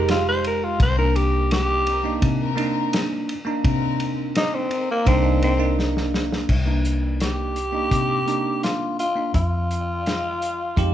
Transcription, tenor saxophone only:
0.11 F4
0.28 C5
0.47 A#4
0.64 F4
0.82 C5
0.98 A#4
1.16 G4
1.52 G4
4.37 D#4
4.55 C4
4.91 A#3
5.07 C4
5.44 C4
7.21 G4
8.63 F4
8.99 F4
9.35 F4

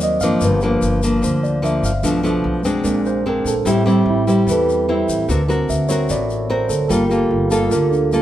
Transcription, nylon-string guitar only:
Already playing: D#3 F#3 A#3 C4
0.23 F3 A#3 D4
0.42 G2
0.62 F3 A#3 D4
1.03 F3 A#3 D4
1.22 D3
1.62 F3 A#3 D4
2.03 B2 F3 A3 D4
2.23 F3 A3 D4
2.65 G#3 C4 D4
2.84 A#2
3.26 G#3 C4 D4
3.66 A2 G3 C4 E4
3.86 G3 C4 E4
4.27 G3 C4 E4
4.49 E3
4.89 G3 C4 E4
5.29 D3 C4 F#4 A#4
5.48 C4 F#4 A#4
5.89 C4 F#4 A#4
6.10 A2
6.50 C4 F#4 A#4
6.89 G3 A#3 F4 A4
7.11 A#3 F4 A4
7.51 A#3 F4 A4
7.72 D3
8.13 A#3 F4 A4

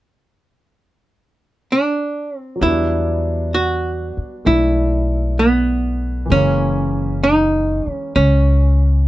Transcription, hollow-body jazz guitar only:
1.72 D4
2.38 C4
2.62 E4
3.54 F#4
4.47 E4
5.39 B3
6.32 C#4
7.24 D#4
7.92 C#4
8.16 C#4

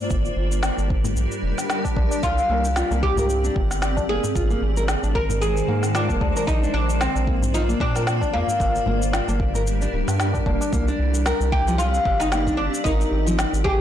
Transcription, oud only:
2.23 F4
3.03 G4
4.09 G#4
5.15 A#4
5.42 G#4
5.95 D4
6.47 D#4
6.74 D4
7.01 C4
7.54 D#4
7.81 D4
8.33 A#3
11.52 G4
11.78 F4
12.20 D#4
12.57 D4
12.84 D#4
13.64 G4

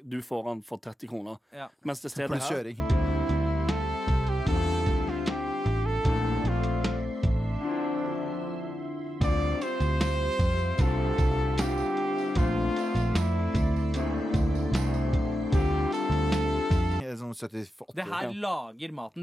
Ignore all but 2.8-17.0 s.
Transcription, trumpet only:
Already playing: E4
3.70 A4
4.29 G4
4.49 A4
5.10 F4
5.29 G4
5.86 A4
6.48 F4
7.27 D4
9.24 D5
9.62 C5
10.81 A4
11.60 G4
12.37 F4
13.17 E4
15.55 G4
15.93 A4

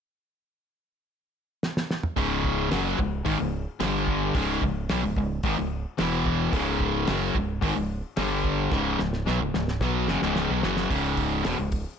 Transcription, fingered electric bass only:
2.17 C#1
2.72 F#1
2.99 C#1
3.26 G#1
3.40 C#1
3.80 G1
4.35 C#1
4.62 C#1
4.90 B1
5.03 C#1
5.16 C#1
5.44 G#1
5.60 C#1
6.00 E1
6.53 C#1
7.09 F#1
7.35 C#1
7.62 G#1
7.76 C#1
8.17 G1
8.72 C#1
9.00 C#1
9.28 B1
9.41 C#1
9.54 C#1
9.81 B1
10.09 F#1
10.22 C#1
10.50 B1
10.65 F#1
10.91 C#1
11.46 E1
11.59 C#1

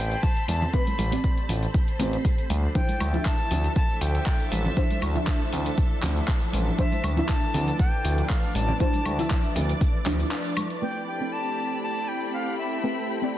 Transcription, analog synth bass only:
Already playing: A1
0.48 E2
0.99 A1
1.49 A1
2.00 A1
2.50 D2
3.00 D2
3.51 D2
4.01 D2
4.52 A1
5.02 D2
5.53 D2
6.03 D2
6.53 A1
7.04 D2
7.54 D2
8.05 D2
8.55 A1
9.05 D2
9.56 D2
10.06 D2

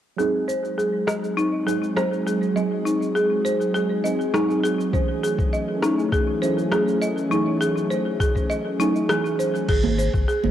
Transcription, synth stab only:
0.16 F#3 G#3 C4 D#4
0.20 G#4
1.66 F#3 G#3 C4 D#4 G#4
1.95 F#3 G#3 C4 D#4 G#4
2.54 F#3 G#3 C4 D#4 G#4
4.03 F#3 G#3 C4 D#4 G#4
4.33 F#3 G#3 C4 D#4 G#4
4.91 E3 F#3 A3 C#4 G#4
6.41 F#3 A3 C#4 E4 G#4
6.71 F#3 A3 C#4 E4 G#4
7.29 E3 F#3 A3 C#4
7.33 G#4
8.79 F#3 A3 C#4 E4 G#4
9.09 E3 F#3 A3 C#4 G#4

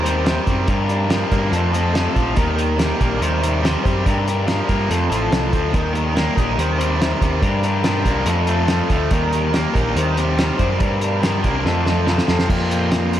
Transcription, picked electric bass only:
Already playing: D#2
0.47 F#2
0.68 G2
1.32 G2
1.52 F2
2.16 A#1
2.38 D#2
3.01 A#1
3.21 D#2
3.85 F#2
4.06 G2
4.69 G2
4.90 F2
5.10 A1
5.32 C2
5.53 D2
5.74 D#2
6.37 A#1
6.58 D#2
7.22 D#2
7.43 G2
8.05 C2
8.26 F2
8.90 D2
9.11 D#2
9.75 A#1
9.96 D#2
10.59 F#2
10.81 G2
11.44 C2
11.65 F2
12.29 F2
12.49 F2

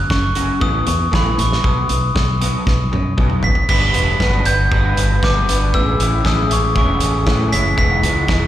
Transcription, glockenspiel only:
Already playing: F#6
0.10 C#6
0.62 D#6
0.88 C#6
1.15 B5
1.40 C#6
1.65 D#6
3.44 B6
3.70 B6
4.46 G6
5.24 D6
5.75 E6
6.26 D#6
6.53 C#6
6.78 C#6
7.52 B6
7.79 B6

